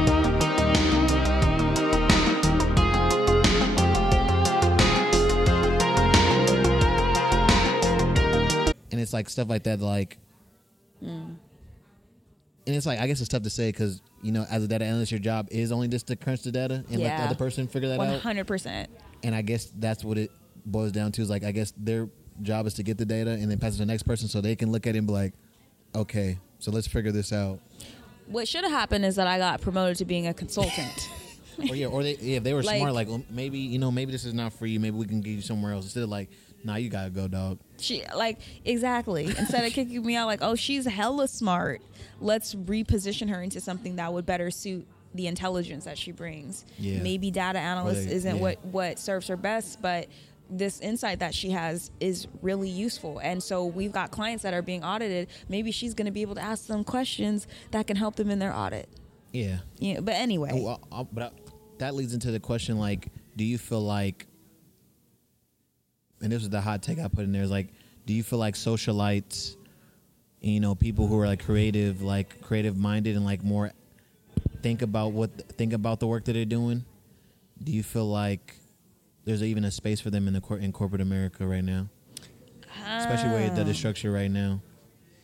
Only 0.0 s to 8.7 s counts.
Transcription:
Already playing: D#3 G3 D#4 G4
0.07 D#2 D#3 C4 D#4 G4 A#4, kick, closed hi-hat
0.24 D#1 A#3, closed hi-hat
0.41 D#3 D#4, closed hi-hat
0.58 D#1 D#4, closed hi-hat
0.75 D#2 D#3, kick, snare, closed hi-hat
0.92 C2 A#3, closed hi-hat
1.08 C2 D#3, closed hi-hat
1.25 C2 D#4, closed hi-hat
1.42 D#1 D#3, kick, closed hi-hat
1.59 D#1 A#3, closed hi-hat
1.76 D#3 D#4 G4 A#4, closed hi-hat
1.93 D#1 D#4, closed hi-hat
2.10 D#1 D#3, kick, snare, closed hi-hat
2.26 A#3, closed hi-hat
2.43 D#1 D#3 D#4 G4 A#4, closed hi-hat
2.60 D#1 D#4, closed hi-hat
2.77 F1 C3 F3 G#3 F4 G#4 C5, kick, closed hi-hat
2.94 F1 C4, closed hi-hat
3.10 F3, closed hi-hat
3.27 F1 F4, closed hi-hat
3.44 F1 F3, kick, snare, closed hi-hat
3.61 F1 C4, closed hi-hat
3.78 F2 F3 G4, closed hi-hat
3.95 F1 F4, closed hi-hat
4.12 F1 F3, kick, closed hi-hat
4.28 F2 C4, closed hi-hat
4.45 F3 F4 G#4 C5, closed hi-hat
4.62 F2 F4, closed hi-hat
4.79 D#1 F3 G#4, kick, snare, closed hi-hat
4.96 C4, closed hi-hat
5.13 F1 F3, open hi-hat
5.29 F1 F4, closed hi-hat
5.46 F2 F3 F4 G#4 C5, kick, closed hi-hat
5.63 F1 C4, closed hi-hat
5.80 F3 A#4, closed hi-hat
5.97 F1 F4, closed hi-hat
6.14 F2 F3, kick, snare, closed hi-hat
6.31 C2 C4, closed hi-hat
6.47 C2 F3, closed hi-hat
6.64 C2 F4, closed hi-hat
6.81 F1 F3, kick, closed hi-hat
6.98 F1 C4, closed hi-hat
7.15 F3 F4 G#4 C5, closed hi-hat
7.32 F1 F4, closed hi-hat
7.49 F1 F3, kick, snare, closed hi-hat
7.65 C4, closed hi-hat
7.82 F1 F3 F4 G#4 C5, open hi-hat
7.99 F1 F4, closed hi-hat
8.16 D#1 D#3 G3 A#3 D#4 G4 A#4, kick, closed hi-hat
8.33 D#1 A#3, closed hi-hat
8.50 D#3, closed hi-hat
8.67 D#1 D#4, closed hi-hat

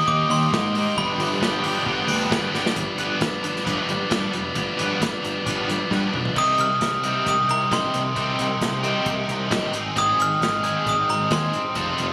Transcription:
Already playing: G4 D#5 A#5
0.08 D#2 D#3 G3 A#3 D#4 G4 D6, kick
0.29 D#2 C6, open hi-hat
0.52 G#2 D#3 G3 A#3 D#4 G4, kick, snare
0.75 D#3 G3 A#3 D#4 G4, open hi-hat
0.96 G1 G2 D3 F3 G3 B3 D4 G4 F5 B5, kick
1.18 G1, open hi-hat
1.41 G1 G2 D3 F3 G3 B3 D4 G4, kick, snare
1.63 G1 G2 D3 F3 G3 B3 D4 G4, open hi-hat
1.86 G1 G2 D3 F3 G3 B3 D4 G4, kick
2.07 D2, open hi-hat
2.30 G1 G2 D3 F3 G3 B3 D4 G4, kick, snare
2.53 G1 G2 D3 F3 G3 B3 D4 G4, snare
2.66 snare
2.75 G1 F3 B3 D4, muted distorted electric guitar stroke, kick, closed hi-hat
2.98 G1 G3 B3 D4 B4, closed hi-hat
3.21 G1 F3 B3 D4, muted distorted electric guitar stroke, kick, snare, closed hi-hat
3.43 G1, muted distorted electric guitar stroke, closed hi-hat
3.56 snare
3.65 G1 F3 G3 B3 D4 B4, kick, closed hi-hat
3.88 G1 B3 D4, muted distorted electric guitar stroke, closed hi-hat
4.10 G2 F3 G3 B3 D4 B4, kick, snare, closed hi-hat
4.33 F1 B3 D4, muted distorted electric guitar stroke, closed hi-hat
4.55 G1 F3 B3 D4, muted distorted electric guitar stroke, kick, closed hi-hat
4.78 G1 G3 B3 D4 B4, closed hi-hat
5.00 G1 F3 B3 D4, muted distorted electric guitar stroke, kick, snare, closed hi-hat
5.23 G1, muted distorted electric guitar stroke, closed hi-hat
5.46 G1 F3 G3 B3 D4 B4, kick, closed hi-hat
5.68 G1 B3 D4, muted distorted electric guitar stroke, closed hi-hat
5.90 G2 F3 G3 B3 D4 B4, kick, snare
6.12 B1 B3 D4, muted distorted electric guitar stroke, mid tom
6.25 floor tom
6.36 C2 C3 G3 C4 D#4 G4 A#4 D#5 G5 C6 D#6, kick, crash
6.58 C2 F6, closed hi-hat
6.81 C2, kick, snare, closed hi-hat
7.04 C3 G3 C4 D#4 G4, closed hi-hat
7.26 C2 D#6, kick, closed hi-hat
7.48 C2 A#5, closed hi-hat
7.71 G1 G3 C4 D#4 G4 C6, kick, snare, closed hi-hat
7.94 C2, closed hi-hat
8.15 C2 C3 G3 C4 D#4 G4, kick, closed hi-hat
8.39 C2, closed hi-hat
8.61 C2, kick, snare, closed hi-hat
8.83 C3 G3 C4 D#4 G4, closed hi-hat
9.06 C2, kick, closed hi-hat
9.28 C2, closed hi-hat
9.51 G1 G3 C4 D#4 G4, kick, snare, closed hi-hat
9.73 G#1 G#2 D#3 G#3 C4 D#4 G#4 C6, closed hi-hat
9.96 G#1 C4 D#4 G#4 D#6, kick, closed hi-hat
10.19 G#1 F6, closed hi-hat
10.41 G#1 G#2 D#3 G#3 C4 D#4 G#4, kick, snare, closed hi-hat
10.63 C4 D#4 G#4, closed hi-hat
10.86 G#1 D#6, kick, closed hi-hat
11.09 G#1 A#5, closed hi-hat
11.31 D#2 C4 D#4 G#4 C6, kick, snare, closed hi-hat
11.53 G1, closed hi-hat
11.75 F1 F3 C4 D#4 F4 A4 F5, kick, closed hi-hat
11.98 F1, closed hi-hat

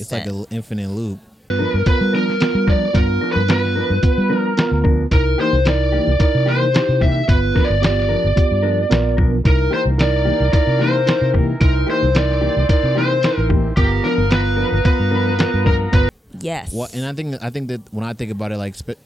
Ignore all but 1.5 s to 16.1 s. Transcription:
Already playing: G2 B3 F4 B4
1.59 F3 B3 D4 A#4
1.74 G2 A#4
1.86 B3 F4 A#4 B4, kick, closed hi-hat
2.01 G3
2.13 F3 B3 D4 A#4
2.30 snare
2.40 B3 F4 A#4, snare, closed hi-hat
2.55 G3
2.67 F3 B3 D4 A#4 D5, kick
2.93 G2 B3 F4 A#4, kick, closed hi-hat
3.21 F3 B3 D4 A#4
3.32 G2 B4
3.48 B3 F4 B4, snare, closed hi-hat
3.65 snare
3.76 F3 B3 D4 A#4
3.90 G2
4.02 B3 F4 B4, kick, closed hi-hat
4.18 G3
4.29 F3 B3 D4 A#4
4.35 A#4
4.57 B3 F4 A#4, snare, closed hi-hat
4.72 D2
4.84 F3 B3 D4 A#4, kick
5.11 C2 D#4 E4 A#4, kick, closed hi-hat
5.38 E3 A#3 D#4 G4 C5
5.53 C2
5.65 D#4 E4 A#4 D5, snare, closed hi-hat
5.92 E3 A#3 D#4 G4
6.07 C2
6.19 D#4 E4 A#4 D5, kick, closed hi-hat
6.35 C3
6.46 E3 A#3 D#4 G4 C5
6.74 D#4 E4 G4, snare, closed hi-hat
6.89 C3
7.01 E3 A#3 D#4 G4 E5, kick
7.28 G1 B3 F4 B4, kick, closed hi-hat
7.55 F3 B3 D4 A#4, kick, snare
7.64 D5
7.70 G1
7.81 B3 F4 G4 D5, snare, closed hi-hat
8.00 snare
8.09 F3 B3 D4 A#4
8.24 G1
8.36 B3 F4 G4, kick, closed hi-hat
8.51 G2
8.62 F3 B3 D4 A#4
8.90 A#1 B3 F4 A#4, snare, closed hi-hat
9.17 B1 F3 B3 D4 A#4, kick
9.44 C2 E3 A#3 D#4 E4 A#4, kick, closed hi-hat
9.71 E3 A#3 D#4 G4 C5
9.86 C2
9.98 D#4 E4 A#4 D5, snare, closed hi-hat
10.25 E3 A#3 D#4 G4
10.40 C2
10.52 D#4 E4 A#4 D5, kick, closed hi-hat
10.67 C3
10.79 E3 A#3 D#4 G4 C5
11.06 D#4 E4 A#4, snare, closed hi-hat
11.21 C3
11.33 E3 A#3 D#4 G4, kick
11.60 C2 C4 D#4 E4 A#4 C5, kick, closed hi-hat
11.87 E3 A#3 D#4 G4 C5
12.03 C2
12.15 D#4 E4 A#4 D5, snare, closed hi-hat
12.31 snare
12.41 E3 A#3 D#4 G4
12.57 C2
12.69 D#4 E4 A#4 D5, kick, closed hi-hat
12.83 C3
12.95 E3 A#3 D#4 G4 C5
13.23 D#4 E4 A#4, snare, closed hi-hat
13.37 A1
13.49 E3 A#3 D#4 G4, kick
13.77 G1 B3 F4 G4 A#4 F5 A#5, kick, closed hi-hat
14.03 F3 B3 D4 A#4, snare
14.18 G1
14.31 B3 F4 B4, snare, closed hi-hat
14.56 F3 B3 D4 A#4
14.72 G1
14.85 B3 F4 B4, kick, closed hi-hat
15.00 G2
15.11 F3 B3 D4 A#4
15.39 B3 F4 A#4, snare, closed hi-hat
15.54 G2
15.65 F3 B3 D4 A#4, kick
15.92 G1 B3 F4 B4, kick, closed hi-hat

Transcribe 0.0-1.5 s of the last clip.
it's like an infinite loop.